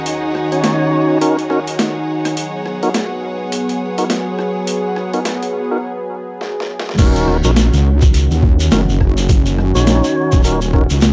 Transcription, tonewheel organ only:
0.52 1.18 C#4 medium
0.52 1.18 D#4 medium
0.52 1.18 F#4 medium
0.52 1.18 C#5 medium
1.21 1.37 C#4 medium
1.21 1.37 D#4 medium
1.21 1.37 F#4 medium
1.21 1.37 A#4 loud
1.50 1.60 C#4 medium
1.50 1.60 D#4 medium
1.50 1.60 F#4 medium
1.50 1.60 A#4 medium
2.83 2.89 B3 medium
2.83 2.89 D#4 medium
2.83 2.89 F#4 medium
2.83 2.89 A#4 medium
3.98 4.05 B3 medium
3.98 4.05 D#4 medium
3.98 4.05 F#4 medium
3.98 4.05 A#4 medium
5.14 5.20 B3 medium
5.14 5.20 D#4 medium
5.14 5.20 F#4 medium
5.14 5.20 A#4 medium
5.71 5.78 B3 medium
5.71 5.78 D#4 medium
5.71 5.78 F#4 medium
5.71 5.78 A#4 medium
6.98 7.38 C#4 loud
6.98 7.37 D#4 medium
6.98 7.37 F#4 medium
6.98 7.37 A#4 loud
7.44 7.51 C#4 medium
7.44 7.51 D#4 medium
7.44 7.51 F#4 medium
7.44 7.51 A#4 medium
8.72 8.81 C#4 medium
8.72 8.81 D#4 medium
8.72 8.81 F#4 medium
8.72 8.81 A#4 medium
9.75 10.42 C#4 medium
9.75 10.42 D#4 medium
9.75 10.42 F#4 medium
9.75 10.42 C#5 medium
10.44 10.60 C#4 medium
10.44 10.60 D#4 medium
10.44 10.60 F#4 medium
10.44 10.60 A#4 loud
10.73 10.83 C#4 medium
10.73 10.83 D#4 medium
10.73 10.83 F#4 medium
10.73 10.83 A#4 medium

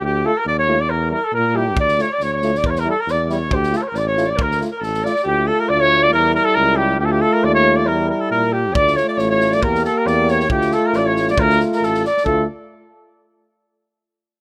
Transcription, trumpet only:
0.04 0.27 G4 medium
0.26 0.39 A4 loud
0.37 0.46 A#4 medium
0.48 0.57 D5 medium
0.59 0.82 C#5 loud
0.81 0.91 D5 medium
0.90 1.10 A#4 medium
1.11 1.26 A#4 medium
1.24 1.33 A4 medium
1.34 1.58 A#4 loud
1.57 1.77 G4 medium
1.80 2.03 D5 loud
2.01 2.14 C#5 medium
2.13 2.24 D5 medium
2.23 2.33 C#5 medium
2.33 2.59 C#5 medium
2.58 2.68 D5 medium
2.67 2.72 A#4 medium
2.67 2.81 C#5 medium
2.80 2.87 A#4 loud
2.90 3.02 A4 medium
3.00 3.12 A#4 medium
3.11 3.23 D5 medium
3.23 3.35 D5 medium
3.33 3.57 C#5 medium
3.55 3.78 G4 medium
3.77 3.85 A4 medium
3.83 3.91 C#5 medium
3.89 4.00 A#4 medium
3.98 4.00 D5 medium
4.04 4.08 D5 medium
4.08 4.32 C#5 medium
4.30 4.43 D5 medium
4.42 4.62 A#4 medium
4.76 4.86 A#4 medium
4.84 5.06 A4 medium
5.05 5.26 D5 medium
5.27 5.49 G4 loud
5.47 5.61 A4 medium
5.60 5.70 A#4 medium
5.69 5.81 D5 loud
5.80 6.05 C#5 loud
6.03 6.13 D5 loud
6.14 6.33 A#4 loud
6.35 6.46 A#4 loud
6.44 6.56 A4 loud
6.55 6.78 A#4 loud
6.76 6.99 G4 loud
7.00 7.07 G4 loud
7.05 7.13 A4 medium
7.11 7.23 G4 medium
7.21 7.34 A4 loud
7.33 7.45 A#4 medium
7.44 7.54 D5 medium
7.54 7.78 C#5 loud
7.76 7.88 D5 medium
7.87 8.08 A#4 loud
8.09 8.22 A#4 medium
8.20 8.30 A4 medium
8.30 8.54 A#4 medium
8.53 8.77 G4 medium
8.75 8.98 D5 loud
8.96 9.08 C#5 medium
9.10 9.12 D5 loud
9.14 9.29 C#5 medium
9.14 9.18 D5 loud
9.31 9.56 C#5 loud
9.54 9.65 D5 medium
9.63 9.85 A#4 medium
9.85 10.00 A4 medium
9.98 10.08 A#4 medium
10.07 10.31 D5 loud
10.30 10.50 C#5 loud
10.50 10.75 G4 medium
10.73 10.88 A4 medium
10.86 10.97 A#4 medium
10.96 11.07 D5 medium
11.06 11.27 C#5 loud
11.30 11.41 D5 medium
11.39 11.60 A#4 loud
11.75 11.85 A#4 medium
11.84 12.04 A4 medium
12.06 12.25 D5 medium
12.25 12.45 A4 medium

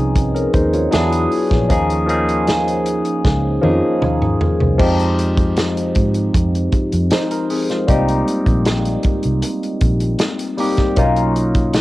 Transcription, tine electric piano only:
0.00 0.95 F3 medium
0.00 0.95 C4 medium
0.00 0.35 C#4 medium
0.00 0.54 D#4 medium
0.00 0.93 G#4 loud
0.35 0.53 C#4 soft
0.35 0.53 A#4 medium
0.54 0.72 D#4 medium
0.54 0.72 C5 medium
0.73 1.10 F4 medium
0.73 1.10 C#5 medium
0.91 1.60 F#3 medium
0.91 1.61 B3 medium
0.91 1.61 D4 medium
0.91 1.61 E4 medium
0.91 1.62 G#4 loud
1.69 2.04 F3 medium
1.69 2.04 A#3 medium
1.69 2.04 C#4 medium
1.69 2.05 D#4 medium
1.69 2.05 G#4 medium
2.07 3.45 F3 medium
2.07 3.45 A#3 medium
2.07 3.46 C#4 medium
2.07 3.46 D#4 medium
2.07 3.46 G#4 medium
3.61 4.65 F3 medium
3.61 4.66 A#3 medium
3.61 4.66 C#4 medium
3.61 4.66 D#4 medium
3.61 4.67 G#4 medium
4.78 6.16 F3 medium
4.78 6.16 G#3 medium
4.78 6.16 C4 medium
4.78 6.17 D#4 medium
4.78 6.17 G4 medium
7.12 7.30 D#4 medium
7.12 7.30 C5 medium
7.31 7.49 A#4 medium
7.50 7.69 C4 medium
7.50 7.68 G#4 medium
7.70 8.06 G#3 medium
7.70 8.06 F4 medium
7.87 9.25 G3 medium
7.87 9.25 A#3 medium
7.87 9.25 C4 medium
7.87 9.26 D#4 medium
7.87 9.26 G4 loud
10.57 10.92 G3 medium
10.57 10.93 A#3 medium
10.57 10.93 C4 medium
10.57 10.93 D#4 medium
10.57 10.94 G4 loud
10.96 11.81 F#3 medium
10.96 11.81 A#3 medium
10.96 11.81 C#4 medium
10.96 11.81 D#4 medium
10.96 11.81 F4 medium

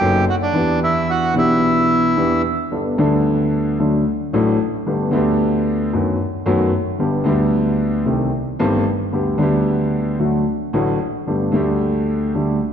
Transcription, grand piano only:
0.01 0.23 F#1 medium
0.01 0.23 F#2 medium
0.01 0.23 F#3 medium
0.01 0.23 B3 medium
0.01 0.23 D#4 medium
0.01 0.23 A4 medium
0.53 1.32 E2 medium
0.53 1.32 E3 medium
0.53 1.32 B3 medium
0.53 1.32 D4 medium
0.53 1.33 G4 medium
1.34 2.13 B1 medium
1.34 2.13 B2 medium
1.34 2.12 E3 medium
1.34 2.13 B3 medium
1.34 2.13 D4 medium
1.34 2.14 G4 medium
2.17 2.40 E2 medium
2.17 2.40 E3 medium
2.17 2.40 B3 medium
2.17 2.40 D4 medium
2.17 2.40 G4 medium
2.71 2.94 G1 soft
2.71 2.94 G2 soft
2.71 2.94 G3 soft
2.71 2.94 B3 soft
2.71 2.95 D4 soft
2.71 2.95 A4 soft
2.97 3.76 D2 medium
2.97 3.76 D3 medium
2.97 3.75 G3 medium
2.97 3.75 B3 medium
2.97 3.76 D4 medium
2.97 3.77 A4 medium
3.79 4.02 D2 medium
3.79 4.02 D3 medium
3.79 4.02 F#3 soft
3.79 4.02 A3 soft
3.79 4.02 D4 soft
3.79 4.02 A4 soft
4.33 4.56 A1 medium
4.33 4.56 A2 medium
4.33 4.56 F#3 medium
4.33 4.56 A3 medium
4.33 4.56 D4 medium
4.33 4.56 A4 medium
4.86 5.09 G1 soft
4.86 5.09 G2 medium
4.86 5.09 D3 soft
4.86 5.09 A3 soft
4.86 5.09 B3 soft
4.86 5.09 G4 soft
5.11 5.89 D2 medium
5.11 5.89 D3 medium
5.11 5.89 A3 medium
5.11 5.89 B3 medium
5.11 5.90 G4 medium
5.93 6.16 F#2 medium
5.93 6.16 D#3 soft
5.93 6.16 F#3 soft
5.93 6.16 A3 soft
5.93 6.16 B3 soft
5.93 6.16 F#4 soft
6.46 6.69 F#2 medium
6.46 6.69 D#3 medium
6.46 6.69 F#3 medium
6.46 6.69 A3 medium
6.46 6.69 B3 medium
6.46 6.69 F#4 medium
6.99 7.22 G1 medium
6.99 7.22 G2 medium
6.99 7.22 D3 soft
6.99 7.22 G3 soft
6.99 7.22 B3 soft
6.99 7.22 G4 medium
7.24 8.02 D2 medium
7.24 8.02 D3 medium
7.24 8.02 G3 medium
7.24 8.02 B3 medium
7.24 8.03 G4 medium
8.05 8.28 C2 medium
8.05 8.28 C3 soft
8.05 8.28 D#3 soft
8.05 8.28 A3 soft
8.05 8.28 C4 soft
8.05 8.28 G4 soft
8.59 8.82 G1 medium
8.59 8.82 G2 medium
8.59 8.82 D#3 medium
8.59 8.82 A3 medium
8.59 8.82 C4 medium
8.59 8.82 G4 medium
9.13 9.35 D2 soft
9.13 9.35 D3 medium
9.13 9.35 G3 soft
9.13 9.35 B3 soft
9.13 9.35 G4 soft
9.38 10.16 D2 medium
9.38 10.16 D3 medium
9.38 10.15 G3 medium
9.38 10.16 B3 medium
9.38 10.17 G4 medium
10.19 10.42 D2 soft
10.19 10.42 D3 soft
10.19 10.42 F#3 soft
10.19 10.42 A3 soft
10.19 10.42 F#4 medium
10.73 10.96 A1 medium
10.73 10.96 A2 medium
10.73 10.96 D3 medium
10.73 10.96 F#3 medium
10.73 10.96 A3 medium
10.73 10.96 F#4 medium
11.27 11.50 G1 soft
11.27 11.50 G2 soft
11.27 11.50 D3 soft
11.27 11.50 G3 soft
11.27 11.50 A3 soft
11.27 11.50 G4 soft
11.52 12.31 D2 medium
11.52 12.31 D3 medium
11.52 12.30 G3 medium
11.52 12.31 A3 medium
11.56 12.32 G4 medium
12.35 12.58 D2 medium
12.35 12.58 D3 medium
12.35 12.58 G3 soft
12.35 12.58 A3 soft
12.35 12.58 G4 soft

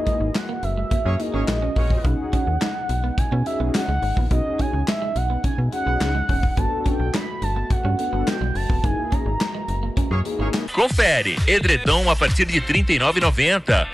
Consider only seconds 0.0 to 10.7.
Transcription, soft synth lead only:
0.00 0.37 D#5 loud
0.36 0.65 F#5 medium
0.64 1.22 E5 loud
1.20 2.07 D#5 loud
2.05 3.20 F#5 loud
3.18 3.46 G#5 loud
3.47 3.59 E5 medium
3.75 4.27 F#5 loud
4.32 4.62 D#5 loud
4.60 4.88 G#5 medium
4.89 5.18 E5 medium
5.17 5.44 F#5 loud
5.45 5.57 G#5 loud
5.73 6.60 F#5 loud
6.58 6.86 A5 loud
6.86 7.16 G5 loud
7.15 7.45 B5 loud
7.43 7.73 A5 loud
7.71 7.99 F#5 loud
8.00 8.30 F#5 loud
8.28 8.57 G5 loud
8.56 8.86 A5 loud
8.84 9.14 G#5 loud
9.13 10.26 A#5 loud

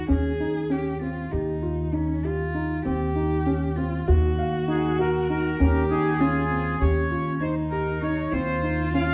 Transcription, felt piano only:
0.08 0.30 C#4 medium
0.40 0.61 D#4 medium
0.70 0.92 C#4 medium
1.01 1.23 C4 medium
1.32 1.54 G4 medium
1.62 1.84 F4 medium
1.93 2.14 D#4 medium
2.24 2.46 G4 medium
2.54 2.76 D#4 medium
2.85 3.07 C4 medium
3.15 3.37 D#4 medium
3.46 3.68 C#4 medium
3.77 3.98 C4 medium
4.08 4.29 F#4 medium
4.38 4.59 F5 medium
4.68 4.89 D#4 medium
4.99 5.20 F#4 medium
5.30 5.50 D#4 medium
5.60 5.81 C#4 medium
5.91 6.12 D#4 medium
6.20 6.41 C#4 medium
6.51 6.72 C4 medium
6.81 7.02 G4 medium
7.11 7.32 F4 medium
7.41 7.62 D#4 medium
7.72 7.93 G4 medium
8.02 8.23 D#4 medium
8.33 8.54 C4 medium
8.63 8.84 D#4 medium
8.94 9.14 C#4 medium

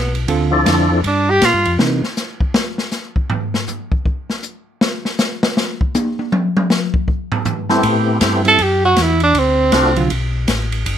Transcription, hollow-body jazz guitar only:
0.28 0.50 D3 medium
0.28 0.50 C4 medium
0.28 0.50 F4 medium
0.28 0.50 A4 medium
0.65 0.87 D3 medium
0.65 0.87 C4 medium
0.65 0.88 F4 medium
0.65 0.88 A4 medium
1.79 2.00 E3 soft
1.79 2.01 A#3 medium
1.79 2.01 D#4 medium
7.69 7.82 G3 medium
7.69 7.82 C4 medium
7.69 7.82 E4 medium
8.45 8.57 G3 medium
8.45 8.58 C4 medium
8.45 8.58 E4 medium
9.97 10.09 D3 medium
9.97 10.09 F#3 medium
9.97 10.09 C4 medium
9.97 10.09 F4 medium

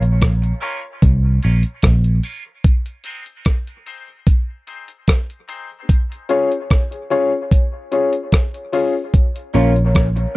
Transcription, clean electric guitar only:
0.42 muted clean electric guitar stroke soft
0.61 0.80 A#3 medium
0.61 0.80 C#4 medium
0.61 0.81 F4 medium
1.43 1.61 A#3 medium
1.43 1.62 C#4 medium
1.43 1.62 F4 medium
2.23 2.42 A#3 medium
2.23 2.43 C#4 medium
2.23 2.43 F4 medium
3.05 3.23 G#3 medium
3.05 3.24 C4 medium
3.05 3.24 D#4 medium
9.54 9.72 A#3 medium
9.54 9.72 C#4 medium
9.54 9.73 F4 medium
10.16 muted clean electric guitar stroke soft

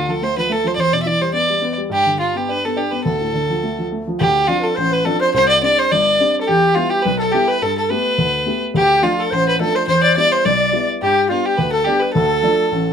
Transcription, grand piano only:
0.00 0.74 D2 medium
0.09 0.20 F3 soft
0.22 0.36 A3 soft
0.37 0.49 F3 soft
0.49 0.64 A3 medium
0.64 0.77 F3 medium
0.77 1.87 E2 medium
0.92 1.05 B2 soft
1.06 1.21 E3 soft
1.21 1.33 G3 soft
1.33 1.49 B3 medium
1.50 1.62 G3 soft
1.62 1.77 B3 medium
1.78 1.90 G3 medium
1.90 3.01 G2 medium
2.06 2.19 D3 soft
2.19 2.35 G3 medium
2.35 2.48 B3 medium
2.49 2.64 D4 medium
2.65 2.77 B3 medium
2.76 2.92 D4 medium
2.92 3.05 B3 medium
3.05 4.16 D2 medium
3.21 3.33 A2 soft
3.34 3.49 D3 soft
3.50 3.62 F3 soft
3.63 3.78 A3 medium
3.78 3.91 F3 soft
3.92 4.07 A3 soft
4.07 4.19 F3 medium
4.21 4.48 D2 medium
4.48 4.71 F3 soft
4.48 4.71 C4 soft
4.48 4.71 D4 soft
4.78 5.05 A1 medium
5.06 5.28 F3 soft
5.06 5.28 C4 soft
5.06 5.28 D4 medium
5.34 5.61 C2 medium
5.62 5.85 G3 soft
5.62 5.85 C4 soft
5.62 5.85 D4 soft
5.92 6.19 G1 medium
6.20 6.42 G3 soft
6.20 6.42 C4 soft
6.20 6.43 D4 medium
6.49 6.76 E2 medium
6.76 6.99 G3 medium
6.76 6.99 B3 soft
6.76 6.99 E4 medium
7.05 7.32 B1 medium
7.34 7.56 G3 soft
7.34 7.56 B3 soft
7.34 7.56 E4 medium
7.62 7.89 G2 medium
7.90 8.13 A3 medium
7.90 8.13 B3 soft
7.90 8.13 G4 medium
8.18 8.46 D2 medium
8.46 8.69 A3 soft
8.46 8.69 B3 soft
8.46 8.69 G4 soft
8.74 9.02 D2 medium
9.02 9.25 F3 medium
9.02 9.26 A3 soft
9.02 9.26 D4 medium
9.32 9.59 A1 medium
9.59 9.82 F3 soft
9.59 9.82 A3 soft
9.59 9.83 D4 medium
9.87 10.15 E2 medium
10.17 10.39 G3 soft
10.17 10.39 B3 soft
10.17 10.40 E4 soft
10.45 10.73 B1 medium
10.72 10.95 G3 soft
10.72 10.96 B3 soft
10.72 10.96 E4 medium
11.02 11.29 G2 medium
11.29 11.52 G3 medium
11.29 11.53 B3 soft
11.29 11.53 D4 soft
11.58 11.86 D2 medium
11.85 12.09 G3 soft
11.85 12.09 B3 soft
11.85 12.09 D4 medium
12.15 12.43 D2 medium
12.43 12.65 F3 medium
12.43 12.66 A3 soft
12.43 12.66 D4 medium
12.72 12.92 A1 medium

